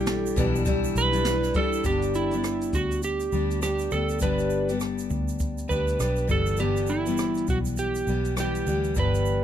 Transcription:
Already playing: fingered electric bass B1, steel-string acoustic guitar G3 D4 E4, electric slide guitar G4
0.07 vibraphone A4, snare, shaker
0.26 shaker
0.36 fingered electric bass B1, steel-string acoustic guitar B2 E3 G3 D4 E4, vibraphone B4, kick, shaker
0.56 shaker
0.65 steel-string acoustic guitar E3 G3 D4 E4, vibraphone G4, kick, shaker
0.84 shaker
0.95 fingered electric bass B1, electric slide guitar B4, shaker
1.13 steel-string acoustic guitar D4 E4, shaker
1.15 steel-string acoustic guitar G3, shaker
1.24 vibraphone E4, snare, shaker
1.42 snare, shaker
1.54 steel-string acoustic guitar E3 G3 D4 E4, electric slide guitar A4, kick, shaker
1.73 shaker
1.84 fingered electric bass G1, steel-string acoustic guitar G2 D3 G3 B3 D4 G4, electric slide guitar G4, kick, shaker
2.02 shaker
2.14 electric slide guitar E4, shaker
2.31 steel-string acoustic guitar B3 D4 G4, shaker
2.33 steel-string acoustic guitar G3, shaker
2.44 cross-stick, shaker
2.62 shaker
2.73 fingered electric bass D2, electric slide guitar F#4, kick, shaker
2.91 shaker
3.02 electric slide guitar G4, shaker
3.20 shaker
3.32 fingered electric bass D2, steel-string acoustic guitar G3 B3 D4 G4, shaker
3.51 shaker
3.62 steel-string acoustic guitar G3 B3 D4 G4, electric slide guitar G4, cross-stick, shaker
3.79 shaker
3.81 shaker
3.91 fingered electric bass D2, steel-string acoustic guitar G3 B3 D4, electric slide guitar A4, shaker
3.95 steel-string acoustic guitar G4
4.09 shaker
4.19 steel-string acoustic guitar G2 D3, shaker
4.21 fingered electric bass G1, steel-string acoustic guitar G3 B3 D4 G4, electric slide guitar B4, kick, shaker
4.38 shaker
4.50 shaker
4.69 steel-string acoustic guitar G3 B3 D4 G4, shaker
4.80 cross-stick, shaker
4.98 shaker
5.10 fingered electric bass D2, kick, shaker
5.28 shaker
5.39 kick, shaker
5.58 shaker
5.68 fingered electric bass D2, steel-string acoustic guitar G3 B3 D4 G4, electric slide guitar B4, kick, shaker
5.87 shaker
5.99 fingered electric bass B1, steel-string acoustic guitar G3 B3 D4 G4, cross-stick, shaker
6.16 shaker
6.18 shaker
6.27 fingered electric bass G1, steel-string acoustic guitar E3 G3 B3 G4, electric slide guitar A4, kick, shaker
6.46 shaker
6.57 steel-string acoustic guitar G2 D3 E3, shaker
6.59 steel-string acoustic guitar G3 B3 G4, electric slide guitar G4, shaker
6.76 shaker
6.87 electric slide guitar E4, shaker
7.06 steel-string acoustic guitar E3 G3 B3 G4, shaker
7.17 cross-stick, shaker
7.35 shaker
7.37 shaker
7.47 fingered electric bass B1, kick, shaker
7.49 electric slide guitar F#4, shaker
7.65 shaker
7.77 electric slide guitar G4, shaker
7.95 shaker
8.07 fingered electric bass B1, steel-string acoustic guitar E3 G3 B3 G4, shaker
8.25 shaker
8.37 steel-string acoustic guitar E3 G3 B3 G4, electric slide guitar G4, cross-stick, shaker
8.55 shaker
8.66 fingered electric bass D2, steel-string acoustic guitar E3 G3 B3 G4, shaker
8.84 shaker
8.95 fingered electric bass G1, steel-string acoustic guitar G2 D3, kick, shaker
8.97 steel-string acoustic guitar E3 G3 B3 G4, electric slide guitar B4, shaker
9.14 shaker
9.26 shaker

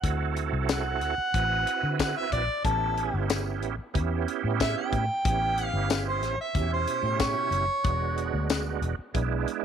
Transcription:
Already playing: harmonica F#5
0.03 fingered electric bass D2, tonewheel organ C4 E4 F#4 A4, kick, closed hi-hat
0.36 closed hi-hat
0.53 fingered electric bass C2
0.69 harmonica F#5, snare, closed hi-hat, tambourine
1.01 fingered electric bass D2, closed hi-hat
1.18 muted fingered electric bass stroke
1.34 fingered electric bass A1, tonewheel organ C4 E4 F#4 B4, kick, closed hi-hat
1.67 closed hi-hat
1.83 fingered electric bass D3
2.00 harmonica F#5, kick, snare, closed hi-hat, tambourine
2.17 harmonica E5
2.32 fingered electric bass A#1, harmonica D5, kick, closed hi-hat
2.64 fingered electric bass A1, tonewheel organ B3 C#4 E4 G4, harmonica A4, kick, closed hi-hat
2.97 closed hi-hat
3.14 fingered electric bass G1
3.30 snare, closed hi-hat, tambourine
3.62 fingered electric bass A1, closed hi-hat
3.79 muted fingered electric bass stroke
3.94 fingered electric bass E2, tonewheel organ B3 C#4 E4 G4, kick, closed hi-hat
4.28 closed hi-hat
4.44 fingered electric bass A2
4.60 harmonica E5, kick, snare, closed hi-hat, tambourine
4.77 harmonica G5
4.93 fingered electric bass A2, kick, closed hi-hat
5.25 fingered electric bass A1, tonewheel organ B3 C#4 E4 G4, kick, closed hi-hat
5.58 closed hi-hat
5.65 harmonica F5
5.73 fingered electric bass G1
5.90 snare, closed hi-hat, tambourine
6.08 harmonica C5
6.22 fingered electric bass A1, snare, closed hi-hat
6.38 harmonica E5, muted fingered electric bass stroke
6.55 fingered electric bass E2, tonewheel organ B2 C#4 E4 G4, kick, closed hi-hat
6.73 harmonica C5
6.87 closed hi-hat
7.03 fingered electric bass A2
7.20 harmonica C#5, kick, snare, closed hi-hat, tambourine
7.51 fingered electric bass F#1, closed hi-hat
7.84 fingered electric bass E1, tonewheel organ G#3 B3 D4 F#4, kick, closed hi-hat
8.17 closed hi-hat
8.34 fingered electric bass D2
8.50 snare, closed hi-hat, tambourine
8.81 fingered electric bass E1, closed hi-hat
8.99 muted fingered electric bass stroke
9.14 fingered electric bass B1, tonewheel organ G#3 B3 D4 E4, kick, closed hi-hat
9.48 closed hi-hat

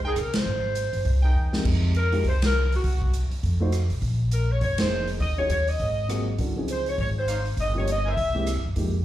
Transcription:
Already playing: upright bass C2
0.04 trumpet section D#4 G#4 A#4 G5, saxophone section G#4
0.16 upright bass C3, saxophone section A#4, cross-stick, closed hi-hat
0.33 saxophone section C5, snare, ride
0.46 upright bass G#1
0.75 closed hi-hat
0.93 upright bass G1, open hi-hat
1.05 upright bass C2, kick, open hi-hat
1.22 trumpet section D#4 G#4 A#4 G5
1.34 upright bass E2
1.53 grand piano F2 G#3 D#4 G4 A#4, snare
1.65 upright bass F2, kick, crash
1.95 saxophone section A#4, closed hi-hat
2.12 grand piano G#3 D#4 F4 G4 A#4, open hi-hat
2.24 upright bass C2, saxophone section C5, kick, open hi-hat
2.42 saxophone section A#4, snare, ride
2.72 saxophone section F#4, open hi-hat
2.84 upright bass C2, kick, open hi-hat
3.02 kick
3.13 closed hi-hat
3.31 muted upright bass stroke, open hi-hat
3.43 upright bass F2, kick, open hi-hat
3.60 grand piano A3 D#4 F4 F#4 C5
3.72 cross-stick, closed hi-hat
3.90 upright bass B1, open hi-hat
4.02 upright bass A#1, kick, open hi-hat
4.31 saxophone section A#4, closed hi-hat
4.51 saxophone section C#5
4.61 upright bass F1, saxophone section C#5, kick, open hi-hat
4.78 grand piano A#3 C#4 D#4 G#4 C5, saxophone section C5, snare, ride
5.07 open hi-hat
5.20 upright bass D#2, saxophone section D#5, kick, open hi-hat
5.38 grand piano F#3 C#4 D#4 F4 G#4, saxophone section C#5
5.49 upright bass D#2, saxophone section C#5, closed hi-hat
5.67 saxophone section D#5, open hi-hat
5.79 upright bass G#1, kick, open hi-hat
6.08 grand piano F#3 A#3 C4 F4 G#4, cross-stick, closed hi-hat
6.38 upright bass C#2, grand piano F#3 C#4 D4 E4 A4, kick, open hi-hat
6.56 grand piano F3 C4 C#4 D#4 G#4
6.68 saxophone section C5, closed hi-hat
6.86 saxophone section C#5, open hi-hat
6.98 upright bass G#1, saxophone section C#5, kick, open hi-hat
7.19 saxophone section C5
7.28 trumpet section D#4 C5 C#5 F5, cross-stick, closed hi-hat
7.45 open hi-hat
7.57 upright bass G1, saxophone section D#5, kick, open hi-hat
7.75 grand piano F3 G3 A#3 C#4 G4, saxophone section C#5
7.87 saxophone section D#5, closed hi-hat
8.05 trumpet section E4 A#4 C5 G#5
8.09 saxophone section E5
8.17 upright bass C2, kick, open hi-hat
8.34 grand piano E3 G#3 A#3 C4 G4
8.47 cross-stick, closed hi-hat
8.56 upright bass E2
8.66 upright bass F#2
8.76 upright bass F2, grand piano F3 G#3 A#3 D#4 G4, kick, open hi-hat

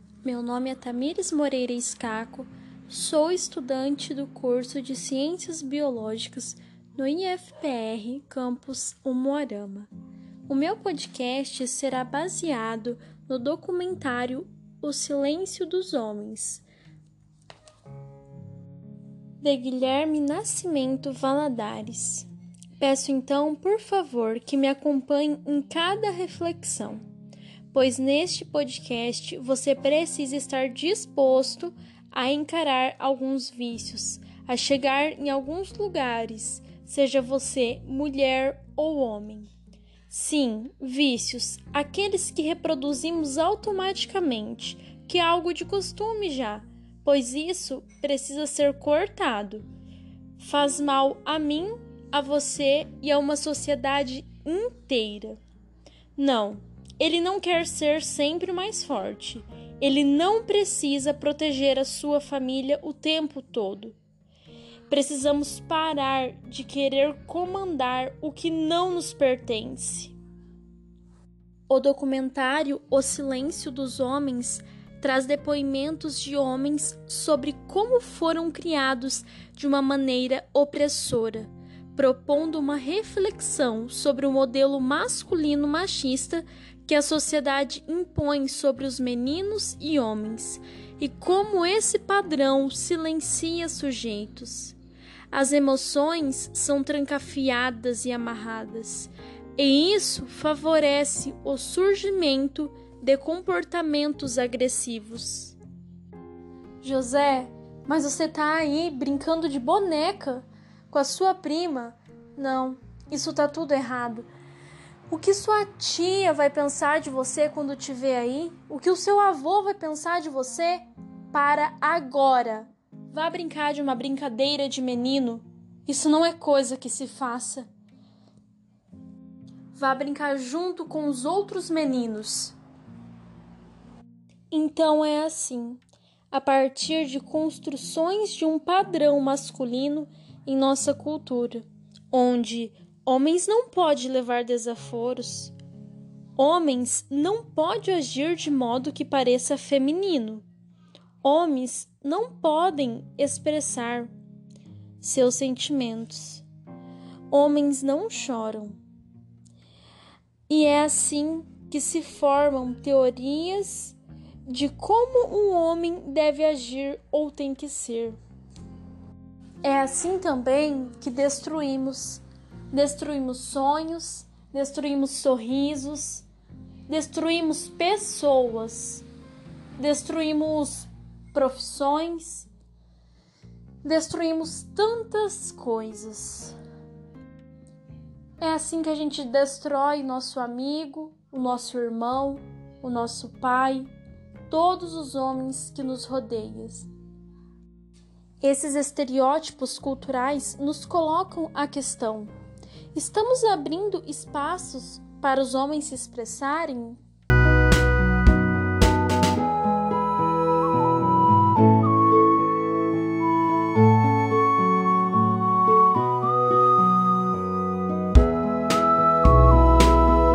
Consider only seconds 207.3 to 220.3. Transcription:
Already playing: upright bass B1, nylon-string guitar B2 B3, felt piano F#3 B3 D#4 F#4, clarinet B4, flute section B4 F#5 D#6
207.44 felt piano D#4, nylon-string guitar D#4
207.72 felt piano F#4, kick, snare
207.99 nylon-string guitar F#3
208.27 upright bass F#2, felt piano B3 D#4 F#4, nylon-string guitar F#4, kick
208.54 nylon-string guitar F#2
208.81 felt piano B3 D#4 F#4, nylon-string guitar B3, flute A5, kick, snare
209.09 felt piano B3, nylon-string guitar D#4, flute A5, snare
209.23 snare
209.36 nylon-string guitar E2 G#4, flute section B4 G#5 E6, flute G#5
209.64 nylon-string guitar G#3
209.91 nylon-string guitar G#4, flute B5
210.19 nylon-string guitar E3
210.46 flute B5
210.63 flute C#6
210.67 flute B5
210.73 nylon-string guitar B2
210.80 flute A5
210.84 flute B5
211.00 nylon-string guitar F#2, flute B5
211.28 nylon-string guitar G#2
211.56 nylon-string guitar A2 E3 C#4 E4 A4, flute section A4 E5 C#6, flute A5
211.83 nylon-string guitar C#4, flute C#6 D#6
212.12 nylon-string guitar A4
212.38 nylon-string guitar E3
212.93 nylon-string guitar E3
213.21 flute B5
213.49 nylon-string guitar E4
213.69 flute B5
213.75 nylon-string guitar A2 A4, flute section F#5, flute A5
214.04 nylon-string guitar C#4
214.29 nylon-string guitar A4, flute C#6
214.58 nylon-string guitar F#3
214.84 flute C#6
215.12 nylon-string guitar A2, flute C#6
215.39 flute C#6
215.67 nylon-string guitar A4
215.95 nylon-string guitar B2 F#4, flute section B4 D#6, flute B5
216.22 nylon-string guitar B3, flute D#6
216.50 nylon-string guitar F#4
216.78 nylon-string guitar F#3
217.33 nylon-string guitar F#2
217.89 nylon-string guitar D#4
218.15 upright bass E2, nylon-string guitar E2 G#4, felt piano B3 G#4, clarinet E5, flute section G#5 E6, kick
218.43 nylon-string guitar G#3
218.70 felt piano E4, nylon-string guitar G#4, flute E6, snare
218.98 nylon-string guitar E3
219.24 upright bass B1, felt piano G#4, flute C#6, kick
219.51 nylon-string guitar B2, felt piano E4, flute B5
219.79 felt piano B3 E4 G#4, snare
220.07 nylon-string guitar B3, felt piano G#4
220.28 flute B5

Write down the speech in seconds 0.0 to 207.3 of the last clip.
meu nome é Tamires Moreira Escaco, sou estudante do curso de Ciências Biológicas no IFPR Campus Umuarama. O meu podcast será baseado no documentário O Silêncio dos Homens, de Guilherme Nascimento Valadares. Peço então, por favor, que me acompanhe em cada reflexão pois neste podcast você precisa estar disposto a encarar alguns vícios, a chegar em alguns lugares, seja você mulher ou homem. Sim, vícios, aqueles que reproduzimos automaticamente, que é algo de costume já, pois isso precisa ser cortado. Faz mal a mim, a você e a uma sociedade inteira. Não, ele não quer ser sempre o mais forte. Ele não precisa proteger a sua família o tempo todo. Precisamos parar de querer comandar o que não nos pertence. O documentário O Silêncio dos Homens traz depoimentos de homens sobre como foram criados de uma maneira opressora, propondo uma reflexão sobre o modelo masculino machista que a sociedade impõe sobre os meninos e homens e como esse padrão silencia sujeitos. As emoções são trancafiadas e amarradas, e isso favorece o surgimento de comportamentos agressivos. José, mas você tá aí brincando de boneca com a sua prima? Não, isso tá tudo errado. O que sua tia vai pensar de você quando te ver aí? O que o seu avô vai pensar de você? Para agora. Vá brincar de uma brincadeira de menino. Isso não é coisa que se faça. Vá brincar junto com os outros meninos. Então é assim, a partir de construções de um padrão masculino em nossa cultura, onde Homens não pode levar desaforos. Homens não pode agir de modo que pareça feminino. Homens não podem expressar seus sentimentos. Homens não choram. E é assim que se formam teorias de como um homem deve agir ou tem que ser. É assim também que destruímos destruímos sonhos, destruímos sorrisos, destruímos pessoas, destruímos profissões, destruímos tantas coisas. É assim que a gente destrói nosso amigo, o nosso irmão, o nosso pai, todos os homens que nos rodeiam. Esses estereótipos culturais nos colocam a questão: Estamos abrindo espaços para os homens se expressarem?